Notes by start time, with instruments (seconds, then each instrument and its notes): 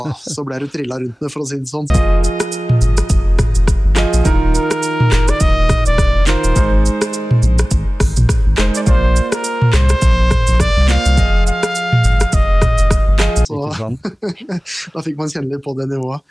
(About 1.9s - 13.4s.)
Already playing: trumpet D#5
1.93 sub bass F1, grand piano F3 F4 G#4 D#5, kick, shaker
2.24 shaker
2.40 cross-stick, shaker
2.52 shaker
2.69 mid tom
2.81 sub bass G1, shaker
2.97 cross-stick, shaker
3.10 sub bass F1, kick, shaker
3.39 kick, cross-stick, mid tom, shaker
3.55 sub bass F1, shaker
3.67 kick, cross-stick, shaker
3.84 sub bass G1
3.95 grand piano F3 F4 G#4 D#5, cross-stick, clap, shaker
4.13 sub bass A#1, shaker
4.24 sub bass D#1, grand piano D#3 D#4 E4 A#4, kick, shaker
4.32 grand piano F4
4.55 trumpet A#4, shaker
4.71 cross-stick, shaker
4.83 shaker
5.00 mid tom
5.12 sub bass F1, cross-stick, clap, shaker
5.28 trumpet D5, cross-stick, shaker
5.40 sub bass D#1, trumpet D#5, kick, shaker
5.69 kick, cross-stick, mid tom, shaker
5.86 sub bass D#1, trumpet D5, shaker
5.98 kick, cross-stick, shaker
6.15 sub bass F1
6.26 grand piano D#3 D#4 F4 A#4, trumpet C5, clap, shaker
6.44 sub bass D#1, shaker
6.55 sub bass G#1, grand piano G#3 D#4 A#4 C5, kick, shaker
6.86 shaker
7.02 cross-stick, shaker
7.13 shaker
7.31 mid tom
7.42 sub bass A#1, shaker
7.59 cross-stick, shaker
7.71 sub bass G#1, kick, shaker
8.00 sub bass G#1, kick, cross-stick, open hi-hat, shaker
8.16 sub bass A#1, mid tom, shaker
8.29 kick, cross-stick, shaker
8.46 sub bass G#1
8.57 sub bass F1, grand piano G#3 D#4 A#4 C5, trumpet C5, cross-stick, clap, shaker
8.75 trumpet D5, shaker
8.86 sub bass A#1, grand piano A#3 F4 C5 D5, trumpet C5, kick, shaker
9.16 shaker
9.32 trumpet A#4, cross-stick, shaker
9.44 shaker
9.62 mid tom
9.73 sub bass C2, trumpet C5, cross-stick, clap, shaker
9.89 cross-stick, shaker
10.02 sub bass A#1, kick, shaker
10.31 kick, cross-stick, mid tom, shaker
10.47 sub bass A#1, shaker
10.60 trumpet D5, kick, cross-stick, shaker
10.76 sub bass C2
10.87 grand piano A#3 F4 C5 D5, trumpet F5, clap, shaker
11.05 sub bass C2, shaker
11.16 sub bass F1, grand piano F3 F4 G#4 D#5, kick, shaker
11.47 trumpet F5, shaker
11.63 cross-stick, shaker
11.75 shaker
11.92 mid tom
12.04 sub bass G1, shaker
12.20 cross-stick, shaker
12.33 sub bass F1, trumpet D#5, kick, shaker
12.61 kick, cross-stick, mid tom, shaker
12.78 sub bass F1, shaker
12.91 kick, cross-stick, shaker
13.07 sub bass G1
13.18 grand piano F3 F4 G#4 D#5, cross-stick, clap, shaker
13.36 sub bass A#1, shaker